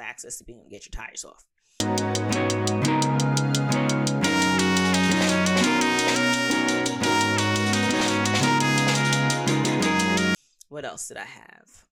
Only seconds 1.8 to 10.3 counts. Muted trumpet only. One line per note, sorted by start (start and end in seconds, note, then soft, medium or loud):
4.24 4.61 A#4 loud
4.59 4.96 F#4 loud
4.94 5.30 D#4 loud
5.29 5.48 C#4 medium
5.46 5.65 F#4 medium
5.63 5.83 F4 loud
5.81 6.17 D#4 loud
6.16 6.86 A#4 loud
7.03 7.40 A#4 loud
7.38 7.75 F#4 medium
7.73 8.09 D#4 medium
8.08 8.27 C#4 medium
8.26 8.42 F#4 medium
8.43 8.59 A#4 loud
8.60 8.93 G#4 loud
8.95 9.35 A#4 medium
9.83 10.19 G#4 loud
10.18 10.35 A#4 loud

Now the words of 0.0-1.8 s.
access to being able to get your tires off.